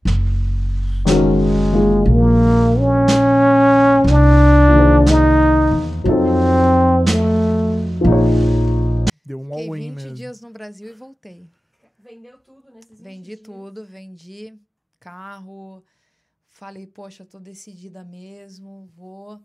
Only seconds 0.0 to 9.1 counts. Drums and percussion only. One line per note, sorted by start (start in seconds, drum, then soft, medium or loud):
0.07 brush sweep soft
0.07 snare soft
1.07 brush sweep soft
1.07 snare soft
1.07 hi-hat pedal soft
2.08 brush sweep soft
3.08 brush sweep soft
3.08 snare soft
3.08 hi-hat pedal soft
4.07 brush sweep soft
4.07 snare soft
5.06 brush sweep soft
5.06 snare soft
5.06 hi-hat pedal soft
6.07 brush sweep soft
7.06 brush sweep soft
7.06 snare soft
7.06 hi-hat pedal medium
8.07 brush sweep soft
9.07 brush sweep soft
9.07 snare soft
9.07 hi-hat pedal soft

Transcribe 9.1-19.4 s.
deu um Fiquei all-in 20 mesmo. dias no Brasil e voltei. Vendeu tudo nesses 20 Vendi dias? tudo, vendi carro. Falei, poxa, tô decidida mesmo, vou.